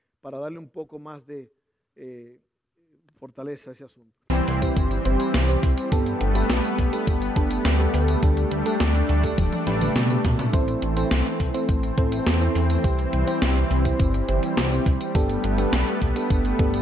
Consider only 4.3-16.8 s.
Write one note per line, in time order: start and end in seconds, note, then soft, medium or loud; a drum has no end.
4.30 4.41 C2 medium
4.30 5.90 E3 medium
4.30 10.50 G3 medium
4.30 5.88 C4 medium
4.30 tambourine soft
4.48 4.70 C2 loud
4.48 open hi-hat medium
4.62 5.02 C4 medium
4.62 5.02 E4 medium
4.62 5.02 G4 medium
4.62 5.02 C5 loud
4.62 kick medium
4.62 closed hi-hat medium
4.62 tambourine medium
4.77 4.99 G1 loud
4.77 kick loud
4.77 closed hi-hat medium
4.77 tambourine medium
4.91 closed hi-hat soft
4.91 tambourine soft
5.05 5.17 G1 loud
5.05 5.45 C4 medium
5.05 5.45 E4 medium
5.05 5.45 G4 medium
5.05 5.45 C5 loud
5.05 closed hi-hat medium
5.20 closed hi-hat medium
5.20 tambourine medium
5.34 5.56 C2 medium
5.34 snare loud
5.34 closed hi-hat medium
5.34 tambourine medium
5.49 5.88 C4 medium
5.49 5.88 E4 medium
5.49 5.88 G4 medium
5.49 5.88 C5 medium
5.49 tambourine soft
5.63 5.74 C2 medium
5.63 kick loud
5.63 open hi-hat medium
5.78 closed hi-hat medium
5.78 tambourine medium
5.92 6.14 G1 loud
5.92 12.80 A3 medium
5.92 6.32 B3 loud
5.92 8.20 B3 loud
5.92 6.32 D4 medium
5.92 6.32 G4 medium
5.92 6.32 A4 loud
5.92 kick loud
5.92 closed hi-hat medium
5.92 tambourine medium
6.06 closed hi-hat soft
6.06 tambourine soft
6.21 6.43 G1 medium
6.21 closed hi-hat medium
6.35 6.46 B3 loud
6.35 6.46 D4 medium
6.35 6.46 G4 medium
6.35 6.46 A4 loud
6.35 closed hi-hat medium
6.35 tambourine medium
6.50 6.61 B1 medium
6.50 snare loud
6.50 closed hi-hat medium
6.50 tambourine soft
6.64 tambourine soft
6.78 6.90 B1 medium
6.78 kick medium
6.78 open hi-hat medium
6.93 7.33 B3 medium
6.93 7.33 D4 medium
6.93 7.33 G4 medium
6.93 7.33 A4 loud
6.93 closed hi-hat medium
6.93 tambourine medium
7.07 7.30 G1 medium
7.07 kick loud
7.07 closed hi-hat medium
7.07 tambourine medium
7.22 closed hi-hat soft
7.22 tambourine soft
7.36 7.58 G1 medium
7.36 7.76 B3 medium
7.36 7.76 D4 medium
7.36 7.76 G4 medium
7.36 7.76 A4 loud
7.36 kick loud
7.36 closed hi-hat medium
7.51 closed hi-hat medium
7.51 tambourine medium
7.65 7.87 D2 medium
7.65 snare loud
7.65 closed hi-hat medium
7.65 tambourine soft
7.79 8.19 B3 medium
7.79 8.19 D4 medium
7.79 8.19 G4 medium
7.79 8.19 A4 medium
7.79 tambourine soft
7.94 8.16 D2 loud
7.94 open hi-hat medium
8.08 closed hi-hat medium
8.08 tambourine medium
8.23 8.45 D2 medium
8.23 8.62 A3 loud
8.23 10.51 D4 medium
8.23 8.62 D4 medium
8.23 8.62 G4 medium
8.23 8.62 A4 loud
8.23 kick loud
8.23 closed hi-hat medium
8.23 tambourine soft
8.37 closed hi-hat soft
8.37 tambourine soft
8.51 8.63 D2 medium
8.51 closed hi-hat medium
8.66 8.77 A3 loud
8.66 8.77 D4 medium
8.66 8.77 G4 medium
8.66 8.77 A4 loud
8.66 closed hi-hat medium
8.66 tambourine medium
8.80 9.03 D2 medium
8.80 snare loud
8.80 closed hi-hat medium
8.80 tambourine soft
8.95 closed hi-hat soft
8.95 tambourine soft
9.09 9.32 D2 loud
9.09 open hi-hat medium
9.24 9.63 A3 medium
9.24 9.63 D4 medium
9.24 9.63 G4 medium
9.24 9.63 A4 loud
9.24 kick medium
9.24 closed hi-hat medium
9.24 tambourine medium
9.38 9.49 D1 loud
9.38 kick loud
9.38 closed hi-hat medium
9.38 high tom medium
9.38 tambourine soft
9.52 closed hi-hat soft
9.52 high tom medium
9.52 tambourine soft
9.67 9.89 A1 medium
9.67 9.78 A3 medium
9.67 9.78 D4 medium
9.67 9.78 G4 medium
9.67 9.78 B4 loud
9.67 snare soft
9.67 closed hi-hat medium
9.67 high tom medium
9.81 10.07 A3 medium
9.81 10.07 D4 medium
9.81 10.07 G4 medium
9.81 10.07 B4 loud
9.81 closed hi-hat medium
9.81 mid tom medium
9.81 tambourine medium
9.96 10.18 B2 medium
9.96 snare loud
9.96 closed hi-hat medium
9.96 mid tom medium
9.96 tambourine soft
10.10 10.28 A3 medium
10.10 10.28 D4 medium
10.10 10.28 G4 medium
10.10 10.28 B4 medium
10.10 closed hi-hat soft
10.10 tambourine soft
10.25 10.47 B2 loud
10.25 kick loud
10.25 mid tom loud
10.25 open hi-hat medium
10.39 closed hi-hat medium
10.39 mid tom medium
10.39 tambourine medium
10.53 10.76 A1 loud
10.53 15.11 E3 medium
10.53 15.11 C4 medium
10.53 10.93 C4 loud
10.53 10.93 E4 medium
10.53 10.93 A4 medium
10.53 10.93 C5 loud
10.53 kick loud
10.53 closed hi-hat medium
10.53 tambourine soft
10.68 closed hi-hat soft
10.68 tambourine soft
10.82 11.05 A1 medium
10.82 closed hi-hat medium
10.97 11.08 C4 medium
10.97 11.08 E4 medium
10.97 11.08 A4 medium
10.97 11.08 C5 loud
10.97 closed hi-hat medium
10.97 tambourine medium
11.11 11.22 C2 medium
11.11 snare loud
11.11 closed hi-hat medium
11.11 tambourine soft
11.26 tambourine soft
11.40 11.51 C2 medium
11.40 kick medium
11.40 open hi-hat medium
11.54 11.94 C4 medium
11.54 11.94 E4 medium
11.54 11.94 A4 medium
11.54 11.94 C5 medium
11.54 closed hi-hat medium
11.54 tambourine medium
11.69 11.91 A1 medium
11.69 kick loud
11.69 closed hi-hat medium
11.69 tambourine soft
11.83 closed hi-hat soft
11.83 tambourine soft
11.98 12.20 A1 medium
11.98 12.38 C4 medium
11.98 12.38 E4 medium
11.98 12.37 A4 medium
11.98 12.38 C5 loud
11.98 kick loud
11.98 closed hi-hat medium
12.12 closed hi-hat medium
12.12 tambourine medium
12.27 12.49 E2 medium
12.27 snare loud
12.27 closed hi-hat medium
12.27 tambourine soft
12.41 12.81 C4 medium
12.41 12.81 E4 medium
12.41 12.81 A4 medium
12.41 12.81 C5 medium
12.41 tambourine soft
12.55 12.78 E2 loud
12.55 open hi-hat medium
12.70 closed hi-hat medium
12.70 tambourine medium
12.84 13.06 C2 medium
12.84 16.82 G3 medium
12.84 13.24 C4 loud
12.84 13.24 E4 medium
12.84 13.24 G4 medium
12.84 13.24 C5 loud
12.84 kick loud
12.84 closed hi-hat medium
12.84 tambourine soft
12.99 closed hi-hat soft
12.99 tambourine soft
13.13 13.24 C2 medium
13.13 closed hi-hat medium
13.27 13.39 C4 loud
13.27 13.39 E4 medium
13.27 13.39 G4 medium
13.27 13.39 C5 loud
13.27 closed hi-hat medium
13.27 tambourine medium
13.42 13.64 C2 medium
13.42 snare loud
13.42 closed hi-hat medium
13.42 tambourine soft
13.56 tambourine soft
13.71 13.93 C2 loud
13.71 open hi-hat medium
13.85 14.25 C4 medium
13.85 14.25 E4 medium
13.85 14.25 G4 medium
13.85 14.25 C5 loud
13.85 kick medium
13.85 closed hi-hat medium
13.85 tambourine medium
14.00 14.22 G1 loud
14.00 kick loud
14.00 closed hi-hat medium
14.00 tambourine soft
14.14 closed hi-hat soft
14.14 tambourine soft
14.28 14.40 G1 loud
14.28 14.68 C4 medium
14.28 14.68 E4 medium
14.28 14.68 G4 medium
14.28 14.68 C5 loud
14.28 closed hi-hat medium
14.43 closed hi-hat medium
14.43 tambourine medium
14.57 14.80 C2 medium
14.57 snare loud
14.57 closed hi-hat medium
14.57 tambourine soft
14.72 15.11 C4 medium
14.72 15.11 E4 medium
14.72 15.11 G4 medium
14.72 15.11 C5 medium
14.72 tambourine soft
14.86 14.97 C2 medium
14.86 kick loud
14.86 open hi-hat medium
15.01 closed hi-hat medium
15.01 tambourine medium
15.15 15.37 G1 loud
15.15 16.82 A3 medium
15.15 15.55 B3 loud
15.15 16.82 B3 medium
15.15 15.55 D4 medium
15.15 15.55 G4 medium
15.15 15.55 A4 loud
15.15 kick loud
15.15 closed hi-hat medium
15.15 tambourine soft
15.29 closed hi-hat soft
15.29 tambourine soft
15.44 15.66 G1 medium
15.44 closed hi-hat medium
15.58 15.69 B3 loud
15.58 15.69 D4 medium
15.58 15.69 G4 medium
15.58 15.69 A4 loud
15.58 closed hi-hat medium
15.58 tambourine medium
15.73 15.84 B1 medium
15.73 snare loud
15.73 closed hi-hat medium
15.73 tambourine soft
15.87 tambourine soft
16.02 16.13 B1 medium
16.02 kick medium
16.02 open hi-hat medium
16.16 16.56 B3 medium
16.16 16.56 D4 medium
16.16 16.56 G4 medium
16.16 16.56 A4 loud
16.16 closed hi-hat medium
16.16 tambourine medium
16.30 16.53 G1 medium
16.30 kick loud
16.30 closed hi-hat medium
16.30 tambourine soft
16.45 closed hi-hat soft
16.45 tambourine soft
16.59 16.81 G1 medium
16.59 16.82 B3 medium
16.59 16.82 D4 medium
16.59 16.82 G4 medium
16.59 16.82 A4 loud
16.59 kick loud
16.59 closed hi-hat medium
16.74 closed hi-hat medium
16.74 tambourine medium